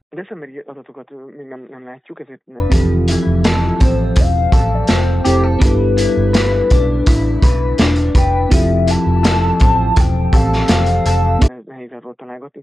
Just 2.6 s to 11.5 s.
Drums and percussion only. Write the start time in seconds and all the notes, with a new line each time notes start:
2.72 kick, closed hi-hat
3.08 closed hi-hat
3.44 snare, closed hi-hat
3.80 kick, closed hi-hat
4.16 kick, closed hi-hat
4.52 kick, closed hi-hat
4.87 snare, closed hi-hat
5.25 closed hi-hat
5.61 kick, closed hi-hat
5.98 closed hi-hat
6.34 snare, closed hi-hat
6.70 kick, closed hi-hat
7.06 kick, closed hi-hat
7.42 kick, closed hi-hat
7.78 snare, closed hi-hat
7.96 closed hi-hat
8.15 kick, closed hi-hat
8.51 kick, closed hi-hat
8.88 closed hi-hat
9.24 snare, closed hi-hat
9.60 kick, closed hi-hat
9.96 kick, closed hi-hat
10.33 kick, closed hi-hat
10.53 snare
10.68 snare, closed hi-hat
10.86 closed hi-hat
11.06 closed hi-hat
11.42 kick, closed hi-hat